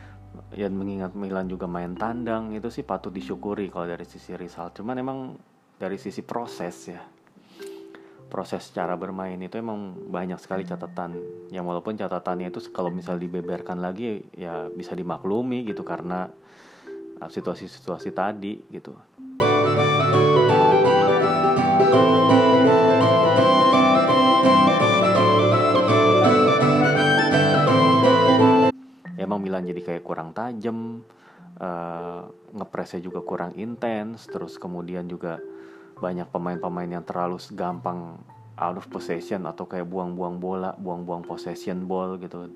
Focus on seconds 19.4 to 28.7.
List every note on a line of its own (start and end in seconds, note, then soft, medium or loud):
19.40 19.64 A2 medium
19.40 19.64 D3 medium
19.40 19.64 A3 medium
19.40 19.62 F#4 medium
19.40 19.76 D5 medium
19.40 19.64 D6 loud
19.64 19.76 D3 soft
19.64 19.77 A3 soft
19.64 19.77 F#4 medium
19.64 19.76 E6 loud
19.76 20.00 A2 medium
19.76 20.00 D3 medium
19.76 19.99 A3 medium
19.76 19.98 F#4 medium
19.76 19.99 D5 medium
19.76 20.02 D6 loud
19.99 20.12 D3 soft
19.99 20.13 A3 medium
19.99 20.13 F#4 medium
19.99 20.13 E5 medium
19.99 20.15 E6 medium
20.12 20.36 A2 medium
20.12 20.36 D3 medium
20.12 20.35 A3 medium
20.12 20.34 F#4 medium
20.12 20.34 C#5 medium
20.12 20.38 C#6 loud
20.35 20.48 D3 soft
20.35 20.49 A3 soft
20.35 20.49 F#4 medium
20.35 20.50 B4 medium
20.35 20.51 B5 medium
20.48 20.72 G2 medium
20.48 20.72 E3 medium
20.48 20.72 B3 medium
20.48 20.70 G4 medium
20.48 20.73 A4 medium
20.48 20.73 A5 loud
20.71 20.84 E3 soft
20.71 20.85 B3 soft
20.71 20.84 G4 medium
20.71 20.85 G4 medium
20.71 20.84 G5 medium
20.84 21.08 G2 medium
20.84 21.08 E3 medium
20.84 21.08 B3 medium
20.84 21.07 G4 medium
20.84 21.08 B4 medium
20.84 21.03 B5 medium
21.02 21.09 E6 medium
21.07 21.20 E3 soft
21.07 21.21 B3 medium
21.07 21.21 G4 medium
21.07 21.16 D5 medium
21.07 21.20 D6 medium
21.16 21.21 F#5 medium
21.20 21.44 G2 medium
21.20 21.44 E3 medium
21.20 21.44 B3 medium
21.20 21.42 G4 medium
21.20 21.55 E5 medium
21.20 21.54 E6 loud
21.43 21.56 E3 soft
21.43 21.56 B3 medium
21.43 21.57 G4 medium
21.56 21.80 G2 medium
21.56 21.80 E3 medium
21.56 21.80 B3 medium
21.56 21.78 G4 medium
21.80 21.92 E3 medium
21.80 21.93 B3 soft
21.80 21.93 G4 medium
21.80 21.88 E5 medium
21.80 21.94 E6 medium
21.88 21.93 B4 medium
21.92 22.16 A2 medium
21.92 22.16 E3 medium
21.92 22.16 C4 medium
21.92 22.14 E4 medium
21.92 22.30 C5 medium
21.92 22.31 C6 loud
22.15 22.28 E3 soft
22.15 22.29 C4 medium
22.15 22.29 E4 medium
22.29 22.52 A2 medium
22.29 22.52 E3 medium
22.29 22.52 C4 medium
22.29 22.50 E4 loud
22.29 22.50 B4 medium
22.29 22.65 B5 medium
22.51 22.64 E3 soft
22.51 22.65 C4 medium
22.51 22.65 E4 medium
22.51 22.66 B4 medium
22.64 22.88 A2 medium
22.64 22.88 E3 medium
22.64 22.88 C4 medium
22.64 22.86 E4 medium
22.64 23.02 A4 medium
22.64 23.02 A5 loud
22.88 23.00 E3 soft
22.88 23.01 C4 medium
22.88 23.01 E4 medium
23.01 23.24 A2 medium
23.01 23.24 E3 medium
23.01 23.24 C4 medium
23.01 23.22 E4 medium
23.01 23.25 C5 medium
23.01 23.26 C6 loud
23.23 23.36 E3 medium
23.23 23.36 C4 medium
23.23 23.36 E4 medium
23.23 23.36 B4 medium
23.23 23.39 B5 medium
23.36 23.59 G2 medium
23.36 23.60 E3 medium
23.36 23.59 C4 medium
23.36 23.58 E4 medium
23.36 23.74 C5 medium
23.36 23.75 C6 loud
23.59 23.71 E3 soft
23.59 23.72 C4 medium
23.59 23.72 E4 medium
23.72 23.95 G2 medium
23.72 23.96 E3 medium
23.72 23.95 C4 medium
23.72 23.94 E4 medium
23.72 23.96 D5 medium
23.72 23.97 D6 loud
23.95 24.08 E3 medium
23.95 24.09 C4 medium
23.95 24.08 E4 medium
23.95 24.09 E5 medium
23.95 24.07 E6 loud
24.08 24.31 G2 medium
24.08 24.32 E3 medium
24.08 24.32 C4 medium
24.08 24.30 E4 medium
24.08 24.42 C5 medium
24.08 24.42 C6 loud
24.31 24.43 E3 soft
24.31 24.44 C4 medium
24.31 24.44 E4 medium
24.43 24.67 G2 medium
24.43 24.68 E3 loud
24.43 24.67 C4 loud
24.43 24.65 E4 loud
24.43 24.66 C5 medium
24.43 24.69 C6 loud
24.67 24.80 E3 soft
24.67 24.81 C4 medium
24.67 24.80 E4 medium
24.67 24.79 D5 medium
24.67 24.80 D6 loud
24.80 25.03 A2 medium
24.80 25.03 F#3 medium
24.80 25.02 D4 loud
24.80 25.00 E4 medium
24.80 25.04 D5 medium
24.80 25.02 D6 loud
25.01 25.15 F#3 soft
25.01 25.15 D4 medium
25.01 25.15 E4 medium
25.01 25.15 E5 medium
25.01 25.18 E6 loud
25.15 25.38 A2 medium
25.15 25.39 F#3 medium
25.15 25.39 D4 medium
25.15 25.38 E4 loud
25.15 25.49 C5 medium
25.15 25.40 C6 loud
25.39 25.51 F#3 soft
25.39 25.52 D4 medium
25.39 25.52 E4 medium
25.39 25.54 D6 loud
25.51 25.75 A2 medium
25.51 25.75 F#3 medium
25.51 25.75 D4 medium
25.51 25.74 E4 medium
25.51 25.76 E5 loud
25.51 25.77 E6 loud
25.74 25.87 F#3 soft
25.74 25.88 D4 medium
25.74 25.88 E4 medium
25.74 25.87 C5 medium
25.74 25.82 C6 medium
25.82 25.89 E6 medium
25.88 26.11 A2 medium
25.88 26.11 F#3 medium
25.88 26.11 D4 loud
25.88 26.10 E4 loud
25.88 26.18 D5 medium
25.88 26.25 D6 loud
26.11 26.24 F#3 soft
26.11 26.24 D4 soft
26.11 26.24 E4 medium
26.21 26.47 G2 medium
26.21 26.47 D3 medium
26.21 26.46 B3 loud
26.21 26.45 E5 medium
26.21 26.24 F#5 medium
26.21 26.49 E6 loud
26.26 26.45 E4 medium
26.46 26.60 D3 soft
26.46 26.60 B3 soft
26.46 26.59 E4 medium
26.46 26.60 D5 medium
26.46 26.60 D6 loud
26.59 26.83 G2 medium
26.59 26.83 D3 medium
26.59 26.83 B3 medium
26.59 26.82 E4 medium
26.59 26.83 E5 medium
26.59 26.81 E6 loud
26.81 26.96 B3 medium
26.81 26.96 E4 medium
26.81 26.95 F#5 medium
26.81 26.95 F#6 loud
26.86 26.95 D3 soft
26.95 27.18 G2 medium
26.95 27.19 D3 medium
26.95 27.19 B3 medium
26.95 27.17 E4 medium
26.95 27.17 G5 loud
26.95 27.20 G6 loud
27.18 27.31 D3 soft
27.18 27.32 B3 medium
27.18 27.31 E4 medium
27.18 27.31 A5 medium
27.18 27.30 A6 loud
27.31 27.54 G2 medium
27.31 27.55 D3 medium
27.31 27.54 B3 medium
27.31 27.53 E4 loud
27.31 27.52 G5 medium
27.31 27.56 G6 loud
27.54 27.67 D3 soft
27.54 27.68 B3 medium
27.54 27.67 E4 medium
27.54 27.67 E5 medium
27.54 27.69 E6 loud
27.67 27.90 A2 medium
27.67 27.90 E3 medium
27.67 27.90 C4 medium
27.67 27.89 E4 medium
27.67 28.04 C5 medium
27.67 28.05 C6 loud
27.90 28.03 E3 soft
27.90 28.04 C4 soft
27.90 28.03 E4 medium
28.03 28.26 A2 medium
28.03 28.27 E3 medium
28.03 28.26 C4 medium
28.03 28.24 E4 medium
28.03 28.40 B4 medium
28.03 28.39 B5 loud
28.26 28.39 E3 soft
28.26 28.39 C4 medium
28.26 28.39 E4 medium
28.39 28.62 A2 medium
28.39 28.62 E3 medium
28.39 28.62 C4 medium
28.39 28.61 E4 medium
28.39 28.71 A4 medium
28.39 28.71 A5 loud
28.62 28.71 E3 medium
28.62 28.71 C4 medium
28.62 28.71 E4 medium